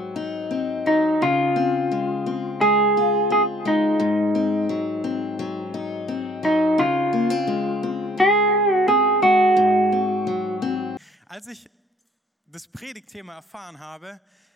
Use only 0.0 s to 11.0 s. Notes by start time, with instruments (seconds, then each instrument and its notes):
Already playing: steel-string acoustic guitar G#2 F#3 C4, clean electric guitar F#4
0.16 steel-string acoustic guitar D#4
0.51 steel-string acoustic guitar C4
0.86 steel-string acoustic guitar F#3, clean electric guitar D#4
1.22 steel-string acoustic guitar C#3, clean electric guitar F4
1.56 steel-string acoustic guitar C4
1.91 steel-string acoustic guitar G#3
2.26 steel-string acoustic guitar C4
2.61 steel-string acoustic guitar G#3, clean electric guitar G#4
2.97 steel-string acoustic guitar F4
3.30 steel-string acoustic guitar C4, clean electric guitar G#4
3.65 steel-string acoustic guitar G#3, clean electric guitar D#4
4.00 steel-string acoustic guitar G#2
4.35 steel-string acoustic guitar C4
4.69 steel-string acoustic guitar F#3
5.04 steel-string acoustic guitar C4
5.39 steel-string acoustic guitar F#3
5.74 steel-string acoustic guitar D#4
6.08 steel-string acoustic guitar C4
6.43 steel-string acoustic guitar F#3, clean electric guitar D#4
6.78 steel-string acoustic guitar C#3, clean electric guitar F4
7.13 steel-string acoustic guitar A#3
7.30 steel-string acoustic guitar C4
7.47 steel-string acoustic guitar G#3
7.83 steel-string acoustic guitar C4
8.17 steel-string acoustic guitar G#3, clean electric guitar G#4
8.73 clean electric guitar F#4
8.88 steel-string acoustic guitar C4, clean electric guitar G#4
9.22 steel-string acoustic guitar G#3, clean electric guitar F#4
9.57 steel-string acoustic guitar G#2
9.92 steel-string acoustic guitar C4
10.27 steel-string acoustic guitar F#3
10.62 steel-string acoustic guitar C4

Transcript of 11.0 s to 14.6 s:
Als ich das Predigtthema erfahren habe, habe